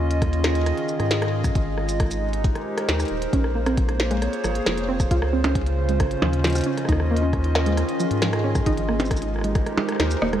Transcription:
Already playing: analog synth bass D#2, ambient pad D#3 C#4 F4 D#5
0.11 closed hi-hat
0.22 ambient pad G#4, kick, cross-stick, closed hi-hat
0.33 closed hi-hat
0.44 cross-stick, snare
0.55 closed hi-hat
0.66 cross-stick, closed hi-hat
0.78 closed hi-hat
0.89 shaker
1.00 analog synth bass G#2, cross-stick, closed hi-hat
1.11 snare, closed hi-hat
1.22 cross-stick, closed hi-hat
1.44 kick, cross-stick, closed hi-hat, shaker
1.55 analog synth bass G#1, ambient pad G#3, kick, closed hi-hat
1.72 ambient pad D#4
1.78 cross-stick
1.89 closed hi-hat, shaker
2.00 ambient pad G4, kick, cross-stick, closed hi-hat
2.11 closed hi-hat, shaker
2.33 ambient pad A#4 C5, closed hi-hat
2.44 kick, closed hi-hat
2.55 cross-stick, closed hi-hat
2.78 cross-stick, closed hi-hat
2.89 analog synth bass D#2, snare, closed hi-hat
3.00 cross-stick, closed hi-hat, shaker
3.03 closed hi-hat
3.05 closed hi-hat
3.08 analog synth bass D#1, closed hi-hat
3.22 closed hi-hat
3.33 analog synth bass A#1, ambient pad A#3, synth arpeggio sound C#4, kick, closed hi-hat
3.44 cross-stick
3.55 synth arpeggio sound A#3
3.66 synth arpeggio sound C4, cross-stick, closed hi-hat
3.71 ambient pad F4
3.76 ambient pad C#5, kick, closed hi-hat
3.89 ambient pad G#4, cross-stick, closed hi-hat
4.00 snare
4.11 synth arpeggio sound G#3, closed hi-hat
4.22 cross-stick, closed hi-hat
4.33 closed hi-hat
4.44 analog synth bass G#1, synth arpeggio sound F3, cross-stick, shaker
4.55 closed hi-hat
4.66 analog synth bass F1, synth arpeggio sound F3, cross-stick, snare, closed hi-hat
4.78 closed hi-hat
4.89 synth arpeggio sound C4
5.00 kick, cross-stick, closed hi-hat, shaker
5.11 analog synth bass C#2, ambient pad C#3, synth arpeggio sound F4, kick, closed hi-hat
5.19 ambient pad C#4, cross-stick
5.33 synth arpeggio sound C4
5.44 synth arpeggio sound C#4, cross-stick, closed hi-hat, percussion blips
5.55 kick, closed hi-hat
5.66 closed hi-hat
5.89 synth arpeggio sound G#3, ambient pad D#5, closed hi-hat
6.00 analog synth bass G#1, kick, cross-stick, closed hi-hat
6.11 closed hi-hat
6.22 analog synth bass D#2, synth arpeggio sound F3, cross-stick, percussion blips
6.33 closed hi-hat
6.44 synth arpeggio sound F3, snare, closed hi-hat
6.47 closed hi-hat
6.50 closed hi-hat
6.53 cross-stick, closed hi-hat
6.55 closed hi-hat, shaker
6.58 closed hi-hat
6.61 closed hi-hat
6.64 synth arpeggio sound C#4, closed hi-hat
6.78 cross-stick, closed hi-hat
6.85 analog synth bass D#2, ambient pad D#3, synth arpeggio sound D#4, kick, cross-stick, closed hi-hat
6.92 cross-stick
7.00 cross-stick
7.11 synth arpeggio sound A#3
7.16 closed hi-hat
7.22 synth arpeggio sound C#4
7.33 kick, cross-stick, closed hi-hat
7.44 closed hi-hat
7.55 cross-stick, snare
7.66 synth arpeggio sound G#3, ambient pad G#4, closed hi-hat
7.78 cross-stick, closed hi-hat
7.89 closed hi-hat
8.00 synth arpeggio sound F3, shaker
8.11 analog synth bass G#2, closed hi-hat
8.22 synth arpeggio sound F3, cross-stick, snare, closed hi-hat
8.33 cross-stick, closed hi-hat
8.44 synth arpeggio sound C#4
8.55 kick, cross-stick, shaker
8.66 analog synth bass G#1, ambient pad G#3, synth arpeggio sound D#4, kick, closed hi-hat
8.78 closed hi-hat
8.89 synth arpeggio sound A#3, ambient pad D#4, cross-stick
9.00 synth arpeggio sound C4, closed hi-hat, percussion blips, shaker
9.05 shaker
9.10 ambient pad G4, kick, cross-stick, closed hi-hat, shaker
9.16 shaker
9.22 closed hi-hat
9.36 ambient pad A#4, cross-stick
9.39 cross-stick
9.41 synth arpeggio sound G#3, cross-stick, closed hi-hat
9.46 ambient pad C5
9.55 kick, cross-stick, closed hi-hat
9.66 cross-stick, closed hi-hat
9.77 synth arpeggio sound G#3, percussion blips
9.89 cross-stick, closed hi-hat
9.92 cross-stick
9.96 cross-stick
10.00 analog synth bass D#2, synth arpeggio sound D#4, cross-stick, snare, closed hi-hat
10.07 cross-stick, closed hi-hat, shaker
10.22 analog synth bass D#1, synth arpeggio sound A#3, cross-stick
10.33 synth arpeggio sound G#3, cross-stick, closed hi-hat

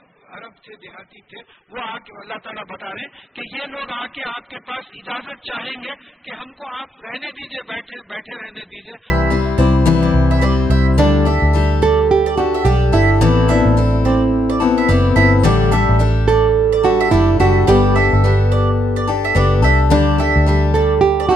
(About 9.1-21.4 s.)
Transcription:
Already playing: fingered electric bass C2, steel-string acoustic guitar C3 E3 G3 C4 E4 C5, mandolin E5
9.30 steel-string acoustic guitar G3 C4 E4 C5
9.58 fingered electric bass C2, steel-string acoustic guitar G3 C4 E4 C5, mandolin D5
9.85 steel-string acoustic guitar C3 E3 G3 C4 E4 C5
10.03 mandolin D5
10.14 fingered electric bass C2
10.31 mandolin E5
10.41 steel-string acoustic guitar G3 C4 E4 C5, mandolin D5
10.70 fingered electric bass C2, mandolin E5
10.97 fingered electric bass D2, steel-string acoustic guitar D3 G3 D4 G4 A4, nylon-string guitar D4, mandolin D5
11.25 steel-string acoustic guitar D4 G4 A4, mandolin E5
11.42 fingered electric bass D2
11.53 steel-string acoustic guitar G3 D4 G4 A4
11.82 nylon-string guitar A4, mandolin D5
12.11 nylon-string guitar G4
12.26 mandolin D5
12.37 steel-string acoustic guitar D4 G4 A4, nylon-string guitar F#4
12.54 mandolin E5
12.65 fingered electric bass B1, steel-string acoustic guitar G3 D4 G4 A4, nylon-string guitar G4, mandolin D5
12.92 fingered electric bass G1, steel-string acoustic guitar D4 G4 A4, nylon-string guitar E4, mandolin E5
13.21 fingered electric bass A1, steel-string acoustic guitar A2 E3 B3 C4 E4 A4, mandolin D5
13.48 steel-string acoustic guitar B3 C4 E4 A4, nylon-string guitar D4, mandolin E5
13.65 fingered electric bass A1
13.77 steel-string acoustic guitar C4 E4 A4
14.05 nylon-string guitar C4, mandolin D5
14.50 mandolin D5
14.60 steel-string acoustic guitar B3 C4 E4 A4
14.78 mandolin E5
14.89 fingered electric bass F#1, steel-string acoustic guitar B3 C4 E4 A4, mandolin D5
15.16 fingered electric bass G1, steel-string acoustic guitar B3 C4 E4 A4, mandolin E5
15.43 fingered electric bass A1, steel-string acoustic guitar A2 D3 G3 D4 G4 A4, mandolin D5
15.71 steel-string acoustic guitar G3 D4 G4 A4, mandolin E5
15.89 fingered electric bass A1
15.99 steel-string acoustic guitar G3 D4 G4 A4
16.28 nylon-string guitar A4, mandolin D5
16.72 mandolin D5
16.83 steel-string acoustic guitar G3 D4 G4 A4, nylon-string guitar F#4
17.00 mandolin E5
17.11 fingered electric bass F#1, steel-string acoustic guitar G3 D4 G4 A4, nylon-string guitar E4, mandolin D5
17.40 fingered electric bass F#1, steel-string acoustic guitar G3 D4 G4 A4, nylon-string guitar F#4, mandolin E5
17.67 fingered electric bass G1, steel-string acoustic guitar G3 B3 D4 G4 A4, nylon-string guitar G4, mandolin D5
17.95 steel-string acoustic guitar D4 G4 A4, mandolin E5
18.13 fingered electric bass G1
18.24 steel-string acoustic guitar B3 D4 G4 A4
18.52 mandolin D5
18.96 mandolin D5
19.07 steel-string acoustic guitar D4 G4 A4
19.25 mandolin E5
19.35 fingered electric bass F#1, steel-string acoustic guitar B3 D4 G4 A4, mandolin D5
19.62 fingered electric bass C2, steel-string acoustic guitar D4 G4 A4, mandolin E5
19.90 fingered electric bass D2, steel-string acoustic guitar D3 G3 D4 G4 A4, nylon-string guitar D4, mandolin D5
20.18 steel-string acoustic guitar D4 G4 A4, mandolin E5
20.36 fingered electric bass D2
20.46 steel-string acoustic guitar G3 D4 G4 A4
20.74 nylon-string guitar A4, mandolin D5
21.01 nylon-string guitar G4
21.20 mandolin D5
21.29 nylon-string guitar F#4, steel-string acoustic guitar G4 A4

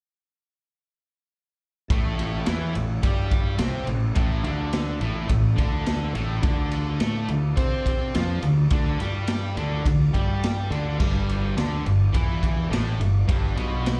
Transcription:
1.88 fingered electric bass A1, distorted electric guitar A2 A3, tonewheel organ E4 A4 C#5, kick, ride
2.19 ride
2.46 fingered electric bass E2, distorted electric guitar E3 E4, snare, ride
2.75 fingered electric bass A1, distorted electric guitar A2, ride
3.03 fingered electric bass G2, distorted electric guitar G3 G4, kick, ride
3.31 kick, ride
3.58 fingered electric bass C2, distorted electric guitar C3 C4, snare, ride
3.87 fingered electric bass A1, distorted electric guitar A2, ride
4.14 fingered electric bass A1, distorted electric guitar A2 A3, tonewheel organ E4 A4, kick, ride
4.44 fingered electric bass D2, distorted electric guitar D3 D4, ride
4.73 snare, ride
5.01 fingered electric bass A1, distorted electric guitar A2 A3, ride
5.29 fingered electric bass A1, distorted electric guitar A2, kick, ride
5.55 fingered electric bass D2, distorted electric guitar D3 D4, kick, ride
5.86 snare, ride
6.14 fingered electric bass A1, distorted electric guitar A2 A3, ride
6.42 fingered electric bass D2, distorted electric guitar D3 D4, tonewheel organ D4 A4 D5, kick, ride
6.71 ride
7.00 fingered electric bass A2, distorted electric guitar A3 A4, snare, ride
7.28 fingered electric bass D2, distorted electric guitar D3, ride
7.56 fingered electric bass C3, distorted electric guitar C4 C5, kick, ride
7.86 kick, ride
8.15 fingered electric bass F2, distorted electric guitar F3 F4, snare, ride
8.42 fingered electric bass D2, distorted electric guitar D3, ride
8.70 fingered electric bass D2, distorted electric guitar D3 D4, tonewheel organ D4 A4 D5, kick, ride
8.99 fingered electric bass G2, distorted electric guitar G3 G4, ride
9.27 snare, ride
9.57 fingered electric bass D2, distorted electric guitar D3 D4, ride
9.85 fingered electric bass D2, distorted electric guitar D3, kick, ride
10.13 fingered electric bass G2, distorted electric guitar G3 G4, kick, ride
10.44 snare, ride
10.70 fingered electric bass D2, distorted electric guitar D3 D4, ride
10.98 fingered electric bass G1, distorted electric guitar G2 G3, tonewheel organ D4 G4 D5, kick, crash
11.29 ride
11.56 fingered electric bass D2, distorted electric guitar D3 D4, snare, ride
11.85 fingered electric bass G1, distorted electric guitar G2, ride
12.13 fingered electric bass E2, distorted electric guitar E3 E4, kick, ride
12.43 kick, ride
12.70 fingered electric bass A1, distorted electric guitar A2 A3, snare, ride
12.99 fingered electric bass G1, distorted electric guitar G2, ride
13.28 fingered electric bass G1, distorted electric guitar G2 G3, tonewheel organ D4 G4, kick, ride
13.55 fingered electric bass B1, distorted electric guitar B2 B3, ride
13.86 snare, ride

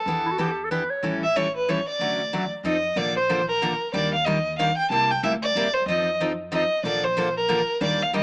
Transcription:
Already playing: violin A4
0.06 upright bass E2, steel-string acoustic guitar E3 B3 D4 G4
0.26 clarinet E4
0.32 clarinet F#4
0.38 steel-string acoustic guitar E3 B3 D4 G4, clarinet G4
0.64 clarinet A4
0.71 steel-string acoustic guitar E3 B3 D4 G4, clarinet B4
0.90 clarinet C#5
1.03 upright bass A1, steel-string acoustic guitar E3 G3 C#4 E4 A4
1.24 violin E5
1.36 steel-string acoustic guitar E3 G3 C#4 E4 A4, violin C#5
1.56 violin B4
1.69 steel-string acoustic guitar E3 G3 C#4 E4 A4, violin C#5
1.88 violin D5
1.99 upright bass D2, steel-string acoustic guitar D3 F#3 A3 C#4 F#4
2.33 steel-string acoustic guitar D3 F#3 A3 C#4 F#4
2.64 upright bass F2, steel-string acoustic guitar F3 C4 D#4 A4, violin D#5
2.96 upright bass A#1, steel-string acoustic guitar D3 F3 A#3 D4 A4, violin D5
3.17 violin C5
3.29 steel-string acoustic guitar D3 F3 A#3 D4 A4
3.49 violin A#4
3.62 steel-string acoustic guitar D3 F3 A#3 D4 A4
3.93 upright bass D#2, steel-string acoustic guitar D#3 G3 A#3 D4 G4, violin D5
4.14 violin F5
4.25 steel-string acoustic guitar D#3 G3 A#3 D4 G4, violin D#5
4.58 steel-string acoustic guitar D#3 G3 A#3 D4 G4, violin F5
4.77 violin G5
4.90 upright bass C2, steel-string acoustic guitar C3 G3 A#3 E4 G4, violin A5
5.11 violin G5
5.23 upright bass D2, steel-string acoustic guitar C3 G3 A#3 E4 G4, violin E5
5.43 violin D5
5.55 upright bass E2, steel-string acoustic guitar C3 G3 A#3 E4 G4
5.74 violin C5
5.86 upright bass F2, steel-string acoustic guitar F3 C4 D#4, violin D#5
5.90 steel-string acoustic guitar A4
6.20 steel-string acoustic guitar F3 C4 D#4 A4
6.52 steel-string acoustic guitar F3 C4 D#4 A4, violin D#5
6.83 upright bass A#1, steel-string acoustic guitar D3 F3 A#3 D4 A4, violin D5
7.04 violin C5
7.17 steel-string acoustic guitar D3 F3 A#3 D4 A4
7.37 violin A#4
7.48 steel-string acoustic guitar D3 F3 A#3 D4 A4
7.81 upright bass D#2, steel-string acoustic guitar D#3 G3 A#3 D4 G4, violin D5
8.03 violin F5
8.13 steel-string acoustic guitar D#3 G3 A#3 D4 G4, violin D#5

